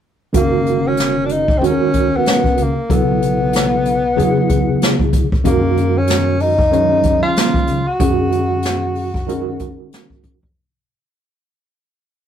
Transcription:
0.33 1.58 F#1 medium
0.33 1.42 D#3 medium
0.33 1.42 G#3 medium
0.33 0.89 A#3 medium
0.33 1.43 C#4 medium
0.33 1.43 F#4 medium
0.33 1.43 A#4 medium
0.33 kick loud
0.33 closed hi-hat medium
0.66 closed hi-hat medium
0.88 1.27 C#4 medium
0.97 snare loud
0.97 closed hi-hat medium
1.25 1.34 D4 medium
1.25 closed hi-hat medium
1.32 1.60 D#4 medium
1.48 kick medium
1.58 2.17 D#2 medium
1.58 2.70 D#3 medium
1.58 2.70 G#3 medium
1.58 1.67 C4 medium
1.58 2.71 C#4 medium
1.63 2.18 C#4 loud
1.63 2.71 F#4 medium
1.63 1.70 G#4 medium
1.63 closed hi-hat medium
1.69 2.74 A#4 medium
1.93 kick medium
1.93 closed hi-hat medium
2.16 2.64 B3 medium
2.26 snare loud
2.26 closed hi-hat medium
2.44 kick medium
2.57 2.74 C#2 medium
2.57 closed hi-hat medium
2.62 2.96 A#3 medium
2.89 4.13 B1 medium
2.89 3.98 C#3 medium
2.89 3.98 F#3 medium
2.89 3.98 B3 medium
2.89 3.99 E4 medium
2.89 3.99 A4 medium
2.89 kick medium
2.89 closed hi-hat medium
2.95 5.15 B3 medium
3.22 closed hi-hat medium
3.53 snare loud
3.53 closed hi-hat medium
3.85 closed hi-hat medium
4.16 4.73 E2 loud
4.16 5.25 C#3 medium
4.16 5.25 F#3 medium
4.16 5.26 B3 medium
4.16 5.26 E4 medium
4.16 5.26 G#4 loud
4.16 closed hi-hat medium
4.49 kick medium
4.49 closed hi-hat medium
4.82 snare loud
4.82 closed hi-hat medium
4.99 kick medium
5.13 5.29 D2 medium
5.13 kick medium
5.13 closed hi-hat medium
5.32 kick medium
5.44 7.19 F#2 loud
5.44 6.53 D#3 medium
5.44 6.53 G#3 medium
5.44 5.99 A#3 medium
5.44 6.53 C#4 medium
5.44 6.54 F#4 medium
5.44 6.54 A#4 medium
5.44 kick loud
5.44 closed hi-hat loud
5.77 closed hi-hat medium
5.98 6.43 C#4 medium
6.07 snare loud
6.07 closed hi-hat medium
6.40 7.22 D#4 medium
6.40 open hi-hat medium
6.59 kick medium
6.71 7.80 D#3 medium
6.71 7.81 F#3 medium
6.71 7.81 G#3 medium
6.71 7.81 C#4 medium
6.71 7.81 C#5 medium
6.71 closed hi-hat medium
7.03 kick medium
7.03 closed hi-hat medium
7.23 7.89 F4 medium
7.36 snare loud
7.36 closed hi-hat medium
7.54 kick medium
7.67 7.85 C#2 medium
7.67 closed hi-hat medium
7.87 9.92 F#4 medium
7.99 9.74 F#2 medium
7.99 9.08 D#3 medium
7.99 9.08 G#3 medium
7.99 9.09 C#4 medium
7.99 9.09 F#4 medium
7.99 9.09 G#4 medium
7.99 kick loud
7.99 closed hi-hat medium
8.32 closed hi-hat medium
8.62 snare loud
8.62 closed hi-hat medium
8.95 open hi-hat medium
9.14 kick medium
9.27 10.36 D#3 medium
9.27 10.36 G#3 medium
9.27 10.36 C#4 medium
9.27 10.37 F#4 medium
9.27 10.37 A#4 medium
9.27 closed hi-hat medium
9.59 kick medium
9.59 closed hi-hat medium
9.92 snare loud
9.92 closed hi-hat medium
10.10 10.22 G#2 medium
10.10 kick medium
10.24 10.52 F2 medium
10.24 kick medium
10.24 closed hi-hat medium
10.43 kick medium

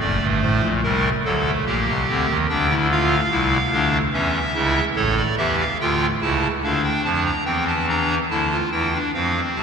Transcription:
0.00 0.18 F#1 medium
0.00 0.18 F#2 medium
0.00 0.72 A3 medium
0.00 0.26 D5 medium
0.21 0.39 G1 medium
0.21 0.39 G2 medium
0.42 0.60 A1 medium
0.42 0.60 A2 medium
0.42 0.68 C5 medium
0.62 0.80 A#1 medium
0.62 0.80 A#2 medium
0.83 1.09 C2 medium
0.83 1.09 C3 medium
0.83 1.09 G3 medium
0.83 1.09 A#4 medium
1.25 1.51 D2 medium
1.25 1.51 D3 medium
1.25 1.43 F#3 medium
1.25 1.51 A4 medium
1.46 1.64 A3 medium
1.66 1.85 A#1 medium
1.66 1.84 A#2 medium
1.66 1.92 A#3 medium
1.66 2.37 G4 medium
1.87 2.05 C2 medium
1.87 2.05 C3 medium
2.08 2.26 D2 medium
2.08 2.26 D3 medium
2.08 2.33 C4 medium
2.29 2.46 D#2 medium
2.29 2.47 D#3 medium
2.49 3.20 D2 medium
2.49 3.20 D3 medium
2.49 2.67 D4 medium
2.49 2.75 G5 medium
2.70 2.88 E4 medium
2.91 3.16 F4 loud
2.91 3.97 F5 medium
3.31 3.57 C2 medium
3.31 3.57 C3 medium
3.31 3.57 E4 loud
3.73 3.98 D2 medium
3.73 3.98 D3 medium
3.73 3.98 D4 medium
4.13 4.39 E2 medium
4.13 4.39 E3 medium
4.13 4.39 C#4 medium
4.13 4.85 E5 medium
4.55 4.81 C#2 medium
4.55 4.81 C#3 medium
4.55 4.81 E4 medium
4.96 5.22 A1 medium
4.96 5.22 A2 medium
4.96 5.22 A4 medium
4.96 5.14 C#5 medium
5.17 5.35 D5 medium
5.38 5.64 E2 medium
5.38 5.64 E3 medium
5.38 5.64 G4 loud
5.38 5.56 E5 medium
5.60 5.77 F5 medium
5.81 6.06 D2 medium
5.81 6.06 D3 medium
5.81 6.06 F4 medium
5.81 6.06 G5 medium
6.21 6.47 C#2 medium
6.21 6.47 C#3 medium
6.21 6.47 E4 medium
6.21 6.47 A5 medium
6.63 6.89 D2 medium
6.63 6.89 D3 medium
6.63 7.35 D4 medium
6.63 6.81 F5 medium
6.84 7.02 G5 medium
7.04 7.30 F2 medium
7.04 7.31 F3 medium
7.04 7.23 A5 medium
7.25 7.44 A#5 medium
7.45 8.19 E2 medium
7.45 8.18 E3 medium
7.45 7.72 C4 medium
7.45 7.64 G5 medium
7.67 7.86 A5 medium
7.89 8.15 D4 medium
7.89 8.15 A#5 medium
8.30 8.57 D2 medium
8.30 8.56 D3 medium
8.30 8.49 E4 medium
8.30 8.56 A5 medium
8.51 8.69 F4 medium
8.72 8.98 E2 medium
8.72 8.98 E3 medium
8.72 8.90 E4 medium
8.72 8.98 G5 medium
8.93 9.11 D4 medium
9.14 9.40 F2 soft
9.14 9.40 F3 medium
9.14 9.63 C4 soft
9.14 9.40 F5 medium
9.56 9.63 C2 medium
9.56 9.63 C3 medium
9.56 9.63 A5 medium

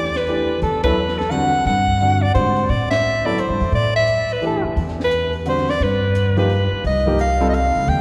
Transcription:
0.00 0.59 E2 medium
0.00 0.11 E3 soft
0.00 0.11 A3 soft
0.00 0.11 D4 soft
0.00 0.11 G4 medium
0.00 0.18 D5 medium
0.05 snare soft
0.15 0.62 B4 medium
0.15 snare soft
0.15 open hi-hat soft
0.27 0.48 E3 soft
0.27 0.47 A3 soft
0.27 0.48 D4 soft
0.27 0.48 G4 medium
0.27 open hi-hat soft
0.62 1.62 E2 medium
0.62 0.83 A4 medium
0.62 open hi-hat soft
0.83 0.96 F#3 medium
0.83 0.96 B3 medium
0.83 0.96 E4 medium
0.83 0.96 A4 medium
0.83 1.20 B4 medium
0.83 kick medium
0.83 ride medium
1.08 snare soft
1.18 1.32 A4 medium
1.18 snare soft
1.18 open hi-hat soft
1.31 1.51 D3 medium
1.31 1.51 G3 medium
1.31 1.51 C4 medium
1.31 1.51 F#4 medium
1.31 1.66 F#5 loud
1.31 closed hi-hat soft
1.53 open hi-hat soft
1.65 2.31 G2 medium
1.65 2.23 F#5 medium
1.65 open hi-hat soft
1.88 kick medium
2.00 2.20 D3 soft
2.00 2.21 G3 soft
2.00 2.21 C4 soft
2.00 2.21 F#4 medium
2.00 open hi-hat soft
2.22 2.34 D5 medium
2.34 2.67 G#2 medium
2.34 2.69 D3 soft
2.34 2.69 G3 soft
2.34 2.70 C4 soft
2.34 2.70 F#4 soft
2.34 2.71 C5 medium
2.34 closed hi-hat soft
2.56 open hi-hat soft
2.69 3.46 A2 medium
2.69 2.90 D5 medium
2.69 open hi-hat soft
2.90 3.27 E5 medium
2.90 snare medium
2.90 ride medium
3.25 3.37 F#3 medium
3.25 3.37 B3 medium
3.25 3.37 E4 medium
3.25 3.38 A4 medium
3.25 3.41 D5 medium
3.38 3.74 C5 medium
3.38 closed hi-hat soft
3.50 3.60 G2 medium
3.60 3.71 E2 medium
3.60 open hi-hat soft
3.72 4.60 A2 medium
3.72 3.94 D5 medium
3.72 open hi-hat soft
3.96 4.34 E5 medium
4.07 closed hi-hat soft
4.29 4.44 B4 medium
4.29 open hi-hat soft
4.42 4.62 E3 medium
4.42 4.62 A3 soft
4.42 4.62 D4 soft
4.42 4.62 G4 medium
4.42 open hi-hat soft
4.46 4.65 A4 medium
4.64 muted upright bass stroke soft
4.76 5.76 E2 medium
4.76 open hi-hat soft
4.88 snare soft
5.00 snare soft
5.04 5.34 B4 medium
5.11 closed hi-hat soft
5.33 open hi-hat soft
5.45 5.65 D3 medium
5.45 5.66 G3 soft
5.45 5.66 C4 soft
5.45 5.66 F#4 medium
5.45 5.71 C5 medium
5.45 closed hi-hat soft
5.58 snare soft
5.68 5.84 D5 medium
5.68 snare soft
5.68 open hi-hat soft
5.80 6.67 G2 medium
5.80 6.38 B4 medium
5.80 open hi-hat soft
6.15 closed hi-hat medium
6.37 6.48 F3 medium
6.37 6.48 A#3 medium
6.37 6.49 D#4 medium
6.37 6.49 G4 medium
6.37 6.82 B4 medium
6.37 open hi-hat soft
6.50 open hi-hat soft
6.72 muted upright bass stroke soft
6.84 7.71 C2 medium
6.84 7.18 D#5 medium
6.84 open hi-hat soft
7.06 7.18 F3 medium
7.06 7.18 A#3 medium
7.06 7.18 D#4 medium
7.06 7.18 G4 medium
7.19 7.47 F5 medium
7.19 closed hi-hat soft
7.40 7.52 G3 medium
7.40 7.52 C4 medium
7.40 7.52 F4 medium
7.40 7.52 A4 medium
7.40 open hi-hat soft
7.49 7.55 D#5 medium
7.54 7.90 F5 medium
7.54 closed hi-hat soft
7.75 7.87 C#2 medium
7.75 open hi-hat soft
7.87 8.01 D#2 medium
7.87 8.01 G5 medium
7.87 open hi-hat soft

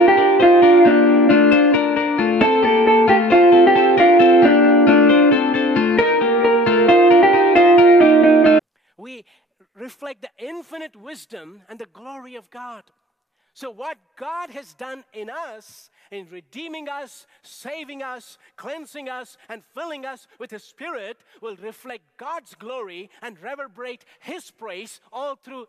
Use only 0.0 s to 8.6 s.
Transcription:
0.00 0.17 D4 soft
0.00 0.16 A#4 medium
0.08 0.42 G4 medium
0.17 0.40 D4 soft
0.17 0.39 A#4 medium
0.40 0.63 D#4 medium
0.40 0.87 F4 medium
0.40 0.62 C5 medium
0.62 0.85 D4 medium
0.62 0.85 A#4 medium
0.85 1.27 A#3 medium
0.85 1.28 D4 medium
0.85 1.27 G4 medium
1.29 1.52 A3 medium
1.29 1.71 D4 medium
1.29 1.51 F4 medium
1.52 1.74 F4 medium
1.52 1.74 C5 medium
1.74 1.96 D4 medium
1.74 1.95 A#4 medium
1.96 2.19 D4 medium
1.96 2.19 A#4 medium
2.18 2.41 A3 medium
2.18 2.41 F4 medium
2.41 2.64 C4 medium
2.41 2.63 A4 loud
2.63 3.05 A#3 medium
2.63 3.05 G4 medium
2.63 2.86 A4 medium
2.87 3.09 A4 medium
3.08 3.31 A3 medium
3.08 3.30 F4 medium
3.08 3.15 G4 medium
3.30 3.53 F4 medium
3.30 3.66 F4 medium
3.30 3.52 C5 medium
3.52 3.75 C4 medium
3.52 3.74 A4 medium
3.67 3.99 G4 loud
3.75 3.98 C4 medium
3.75 3.97 A4 medium
3.98 4.20 D4 medium
3.98 4.45 F4 medium
3.98 4.19 A#4 medium
4.19 4.42 C4 medium
4.19 4.42 A4 medium
4.42 4.85 A#3 medium
4.42 4.87 D4 medium
4.42 4.84 G4 medium
4.87 5.10 A3 medium
4.87 5.29 D4 medium
4.87 5.09 F4 medium
5.09 5.32 F4 medium
5.09 5.31 C5 medium
5.31 5.54 C4 medium
5.31 5.53 A4 medium
5.54 5.77 C4 soft
5.54 5.76 A4 medium
5.76 5.99 A3 medium
5.76 5.98 F4 medium
5.98 6.21 D#4 medium
5.98 6.21 A#4 loud
5.98 6.43 A#4 loud
6.21 6.63 A#3 soft
6.21 6.63 G4 medium
6.45 6.88 A#4 medium
6.66 6.89 A3 medium
6.66 6.88 F4 medium
6.88 7.11 D#4 medium
6.88 7.22 F4 medium
6.88 7.10 C5 medium
7.11 7.33 D4 medium
7.11 7.32 A#4 medium
7.23 7.55 G4 medium
7.33 7.55 D#4 medium
7.33 7.55 A#4 medium
7.55 7.78 D#4 medium
7.55 8.01 F4 medium
7.55 7.78 C5 medium
7.78 8.01 D#4 medium
7.78 8.00 A#4 medium
8.00 8.43 A#3 medium
8.00 8.22 D#4 medium
8.00 8.42 G4 medium
8.23 8.43 D#4 medium
8.44 8.60 A3 medium
8.44 8.60 D#4 medium
8.44 8.60 F4 medium

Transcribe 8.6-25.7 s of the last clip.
We reflect the infinite wisdom and the glory of God. So, what God has done in us, in redeeming us, saving us, cleansing us, and filling us with His Spirit, will reflect God's glory and reverberate His praise all through